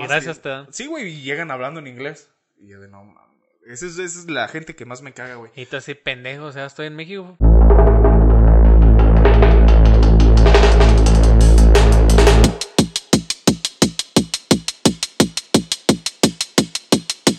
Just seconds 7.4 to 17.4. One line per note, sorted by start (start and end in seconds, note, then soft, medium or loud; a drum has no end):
7.40 12.42 A1 medium
7.44 closed hi-hat medium
7.61 closed hi-hat medium
7.70 snare soft
7.79 snare soft
7.79 closed hi-hat medium
7.87 snare medium
7.96 closed hi-hat medium
8.04 snare soft
8.13 closed hi-hat medium
8.22 closed hi-hat soft
8.30 closed hi-hat medium
8.39 closed hi-hat soft
8.47 closed hi-hat medium
8.65 open hi-hat medium
8.82 closed hi-hat medium
8.99 closed hi-hat medium
9.16 closed hi-hat medium
9.25 snare medium
9.34 closed hi-hat medium
9.42 snare soft
9.51 closed hi-hat medium
9.68 closed hi-hat medium
9.85 closed hi-hat medium
9.94 closed hi-hat soft
10.03 closed hi-hat medium
10.20 closed hi-hat medium
10.37 closed hi-hat medium
10.46 snare soft
10.54 snare medium
10.54 closed hi-hat medium
10.63 snare loud
10.63 closed hi-hat medium
10.72 closed hi-hat medium
10.80 snare soft
10.89 closed hi-hat medium
10.98 closed hi-hat soft
11.06 closed hi-hat medium
11.15 closed hi-hat soft
11.23 closed hi-hat medium
11.41 open hi-hat medium
11.58 closed hi-hat medium
11.75 snare loud
11.75 closed hi-hat medium
11.92 closed hi-hat medium
12.10 closed hi-hat medium
12.18 snare soft
12.27 snare loud
12.27 closed hi-hat medium
12.44 kick medium
12.44 closed hi-hat loud
12.61 closed hi-hat medium
12.78 kick medium
12.78 closed hi-hat medium
12.96 closed hi-hat medium
13.13 kick loud
13.13 closed hi-hat medium
13.30 closed hi-hat medium
13.47 kick loud
13.47 closed hi-hat loud
13.65 closed hi-hat medium
13.82 kick medium
13.82 closed hi-hat loud
13.99 closed hi-hat medium
14.16 kick medium
14.16 closed hi-hat medium
14.34 closed hi-hat medium
14.51 kick medium
14.51 closed hi-hat medium
14.68 closed hi-hat medium
14.85 kick medium
14.85 closed hi-hat medium
15.03 closed hi-hat medium
15.20 kick loud
15.20 closed hi-hat loud
15.37 closed hi-hat medium
15.54 kick loud
15.54 closed hi-hat loud
15.72 closed hi-hat medium
15.89 kick medium
15.89 closed hi-hat loud
16.06 closed hi-hat medium
16.23 kick loud
16.23 closed hi-hat medium
16.41 closed hi-hat medium
16.58 kick medium
16.58 closed hi-hat medium
16.75 closed hi-hat medium
16.92 kick medium
16.92 closed hi-hat medium
17.10 closed hi-hat medium
17.27 kick medium
17.27 closed hi-hat medium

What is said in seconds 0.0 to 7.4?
más gracias que- te dan. Sí, güey, y llegan hablando en inglés. Y yo de no mames. Esa es, esa es la gente que más me caga, güey. Y tú así, pendejo, o sea, estoy en México,